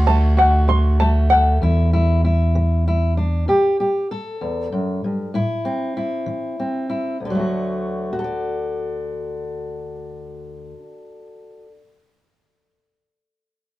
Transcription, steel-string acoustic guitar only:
0.00 0.31 D2 medium
0.00 0.36 F#4 medium
0.07 0.99 A3 medium
0.37 1.30 F#4 medium
0.68 1.23 D3 soft
1.01 1.62 A3 soft
1.31 1.58 A4 soft
1.62 2.17 E2 medium
1.62 1.93 E4 medium
1.93 2.24 E4 medium
2.24 2.87 E4 soft
2.55 3.10 E3 medium
2.88 3.17 E4 medium
3.17 3.48 D4 soft
3.48 4.03 E2 medium
3.48 3.79 G4 medium
3.80 4.10 G4 medium
4.11 5.31 A4 soft
4.41 4.72 E2 medium
4.72 5.03 F#2 medium
5.04 5.34 G2 soft
5.34 5.90 A2 medium
5.34 5.96 E4 medium
5.65 6.58 C4 soft
5.97 6.88 E4 soft
6.26 6.82 E3 soft
6.60 7.17 C4 soft
6.90 7.16 E4 soft
7.20 10.73 D2 soft
7.25 10.78 D3 soft
7.30 8.12 F#3 soft
7.35 8.19 A3 soft
7.40 8.13 F#4 soft
8.13 11.66 F#4 soft
8.19 11.72 A4 soft
8.24 11.77 D5 soft

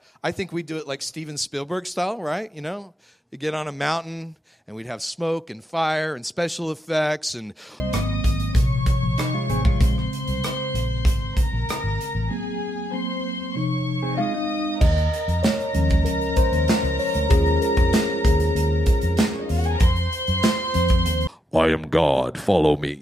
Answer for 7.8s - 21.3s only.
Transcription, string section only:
7.80 7.91 C5 medium
7.80 7.91 C6 medium
7.92 8.54 D#5 medium
7.92 8.54 D#6 medium
8.55 9.78 C#5 medium
8.55 9.78 C#6 medium
9.81 11.34 C5 medium
9.81 11.34 C6 medium
11.36 12.29 A#4 medium
11.36 12.29 A#5 medium
12.30 12.92 G#4 medium
12.30 12.92 G#5 medium
12.92 13.54 C5 medium
12.92 13.54 C6 medium
13.55 14.17 C#5 medium
13.55 14.17 C#6 medium
14.18 14.79 D#5 medium
14.18 14.80 D#6 medium
14.80 19.23 A#4 medium
14.80 19.23 A#5 medium
19.32 19.41 C#4 medium
19.32 19.41 C#5 medium
19.41 19.49 D#4 medium
19.41 19.49 D#5 medium
19.49 19.57 F4 medium
19.49 19.57 F5 medium
19.57 19.65 F#4 medium
19.57 19.65 F#5 medium
19.65 19.73 G#4 medium
19.65 19.73 G#5 medium
19.74 19.81 A#4 medium
19.74 19.81 A#5 medium
19.81 21.27 C5 medium
19.81 21.27 C6 loud

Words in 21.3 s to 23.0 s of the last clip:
I am God, follow me.